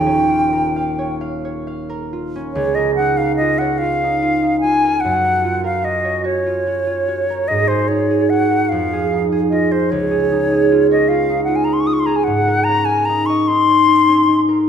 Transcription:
Already playing: D#1 D#2 F4 C#5 F5 G5
0.06 C#4
0.29 F4
0.53 A#4
0.76 F5
0.99 C#5
1.21 F5
1.45 C#5
1.67 F5
1.89 A#4
2.13 F4
2.36 C#4
2.53 C#2 C#5
2.75 A#4 D#5
2.95 D#4 F#5
3.17 A#4 F5
3.36 D#5
3.41 F4
3.58 C#5 F#5
3.78 F5
3.82 F4
4.04 D#4
4.22 F4
4.43 D#4
4.61 F4 G#5
4.84 A#4
5.00 F#5
5.05 F#2
5.24 A#4
5.44 F4
5.64 A#4 F5
5.84 F#4 D#5
6.04 C#5
6.24 F#4 C#5
6.46 F4
6.66 F#4
6.87 F4
7.08 F#4
7.30 A#4
7.48 G#2 D#5
7.68 G#4 C5
7.88 D#4 C#5
8.10 G#4
8.30 F#4 F#5
8.51 A#4
8.69 F2 F5
8.93 G#4
9.13 D#4
9.32 G#4
9.50 F4 D#5
9.71 C5
9.90 C#2 C#5
10.11 G#4
10.32 D#4
10.51 G#4
10.72 F4
10.91 C#5 D#5
11.08 F4 F5
11.30 D#4
11.44 F4 F#5
11.56 G#5
11.64 D#4 A#5
11.73 C6
11.80 C#6
11.87 F4 D#6
11.93 C#6
12.00 C6
12.06 G#4 A#5
12.16 G#5
12.24 G#2 F#5
12.48 A#4
12.64 A#5
12.68 C#4
12.85 A#4 G#5
13.05 D#4 A#5
13.26 D#5 C#6
13.48 D#4 C6
13.68 C#4
13.88 D#4
14.09 C#4
14.28 D#4
14.49 A#4

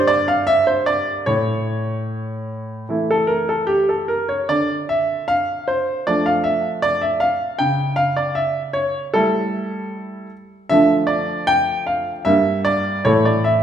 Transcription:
Already playing: G2 D3 A#3 G4
0.07 D5
0.28 F5
0.47 E5
0.67 C5
0.86 D5
1.26 A2 C#5
2.89 E3 A3 E4
3.11 A4
3.27 A#4
3.49 A4
3.67 G4
3.89 A4
4.08 A#4
4.29 C#5
4.49 D3 D5
4.89 E5
5.28 F5
5.68 C5
6.07 F3 A3 D4 D5
6.26 F5
6.44 E5
6.82 D5
7.02 E5
7.20 F5
7.59 C#3 G5
7.96 F5
8.17 D5
8.35 E5
8.73 C#5
9.14 G3 A3 E4 A4
10.69 D3 F3 A3 D4 E5
11.07 D5
11.47 G5
11.87 F5
12.25 G2 G3 A#3 D4 E5
12.65 D5
13.05 A2 E3 A3 A4 C#5
13.25 D5
13.44 E5

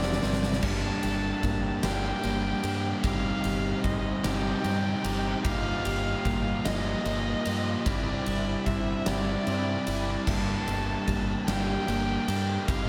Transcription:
Already playing: F1 C3 G3 C4 D4 E4 D5
0.02 snare
0.12 snare
0.22 G1 C3 G3 C4, snare
0.33 snare
0.43 snare
0.53 snare
0.62 G1 G2 G3 A#3 D4 G4 A5, kick, crash
1.03 G1 A4, ride
1.43 G1 A#3, kick, ride
1.83 G1 G3 A#3 D4 G4 G5, snare, ride
2.23 G1 G3 A#3 D4 G4, ride
2.63 G2 A#3 D4 G4 A4, ride
3.02 G1 G3 C4 D#4 G4 F5, kick, ride
3.44 G1 G4, ride
3.83 G1 C4 D#5, kick, ride
4.23 G1 G3 C4 D#4 G4 G5, snare, ride
4.64 G2 G3 C4 D#4 G4, ride
5.04 G1 C4 D#4 G4, ride
5.43 G1 G2 G3 A#3 F4 G4 D#5 F5, kick, ride
5.85 G1 G4, ride
6.25 G1 A#3, kick, ride
6.65 G1 F3 G3 A#3 F4 G4 D#5, snare, ride
7.05 G1 A#3 F4 G4 D#5, ride
7.45 G2 F4 G4 D#5, ride
7.85 G1 G3 C4 D4 E4 G4 D5, kick, ride
8.26 G1 E4, ride
8.65 G1 C4 E5, kick, ride
9.05 G1 G3 C4 E4 G4 D5, snare, ride
9.46 G2 G3 C4 E4 G4, ride
9.87 G1 C4 E4 G4, ride
10.26 G1 G2 G3 A#3 D4 G4 A5, kick, crash
10.67 G1 A4, ride
11.08 G1 A#3, kick, ride
11.47 G1 G3 A#3 D4 G4 G5, snare, ride
11.87 G1 G3 A#3 D4 G4, ride
12.28 G2 A#3 D4 G4 A4, ride
12.68 G1 G3 C4 D#4 G4 F5, kick, ride

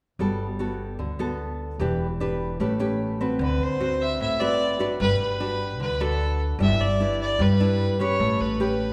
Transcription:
0.19 G1 G3 B3 F#4 A4
0.59 B3 F#4 A4
0.99 D2 D3
1.19 B3 F#4 A4
1.79 E1 E3 D4 G4 B4
2.20 D4 G4 B4
2.60 A1 A3 C#4 G4 B4
2.79 C#4 G4 B4
3.21 C4 F#4 B4
3.39 D2 D3
3.43 B4
3.60 D2 C5
3.80 C4 F#4 B4
4.02 E5
4.20 A1 A2 E5
4.40 C4 F#4 B4 D5
4.79 D4 F#4 B4
5.00 G1 G3 B4
5.20 G1 B4
5.40 D4 F#4 B4
5.79 D2 D3 B4
6.00 D4 F#4 A4 B4
6.59 G1 G3 D4 E4 B4 E5
6.79 G1 D5
7.00 D4 E4 B4
7.21 D5
7.39 G2 G3 B4
7.60 D4 E4 B4
8.00 C#4 G4 B4 C#5
8.20 A1 A3
8.40 A1 B4
8.60 C#4 G4 B4

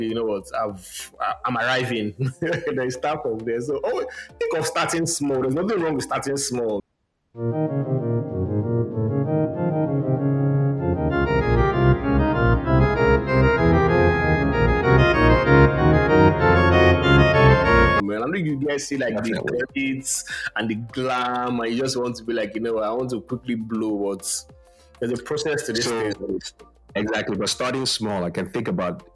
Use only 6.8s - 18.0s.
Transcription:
7.37 A#2
7.52 D#3
7.68 C#3
7.84 C3
7.99 A#2
8.30 F#2
8.47 G#2
8.62 A#2
8.93 A2
9.09 C#3
9.26 D#3
9.56 F3
9.71 D#3
9.86 C#3
10.02 C3
10.17 C#3
10.79 F2 F3
10.95 D#2 D#3
11.11 C#2 C#3 F4
11.26 C2 C3 A#4
11.41 A#1 A#2 G#4
11.57 G4
11.72 C2 C3 F4
12.03 C#2 C#3 C#4
12.18 D#4
12.34 A#1 A#2 F4
12.65 C2 C3 E4
12.80 G#4
12.96 C#2 C#3 A#4
13.27 C2 C3 C5
13.42 A#4
13.57 E2 E3 G#4
13.73 G4
13.89 F2 F3 G#4
14.20 D#2 D#3
14.37 C#2 C#3
14.52 A#1 A#2 A#4
14.67 G#4
14.82 C2 C3 F#4 A#4
14.98 F4 D#5
15.14 A#1 A#2 D#4 C#5
15.29 C5
15.45 C#2 C#3 F4 A#4
15.77 D#2 D#3 F#4
15.92 G#4
16.09 F#2 F#3 D#4 A#4
16.40 F2 F3 F4 A4
16.55 C#5
16.71 F#4 D#5
17.02 C#2 C#3 F4 F5
17.18 D#5
17.33 C2 C3 A4 C#5
17.49 C5
17.64 A#1 A#2 A#4 C#5
17.96 C#2 C#3 G#4

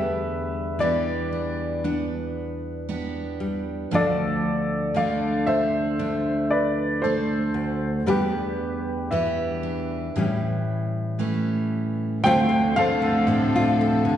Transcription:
Already playing: E2 D3 G3 B3 D4 G4 B4 E5
0.79 E3 B3 D4 G4 B4 D5
1.33 D4
1.84 B3 D4
2.89 B3 D4 G4
3.40 G3
3.91 D2 F3 A3 D4 F4 D5
3.96 A4
4.94 D3 A3 D4 A4 D5 F5
5.47 D4 C5 E5
5.99 A3 D4
6.51 B4 D5
7.02 A3 D4 A4 C5
7.54 D2
8.06 E2 G3 B3 D4 G4 B4
9.11 E3 B3 D4 G4 B4 E5
9.63 D4
10.16 A2 E3 G3 C#4 G4
11.19 E3 A3 C#4 G4
12.24 D2 C3 D3 F3 A3 C4 D4 F4 A4 C5 G5
12.49 D3
12.76 A3 C4 F4 A4 C5 F5
13.02 D3
13.27 A2 C4
13.56 F4
13.81 C4
14.05 D3

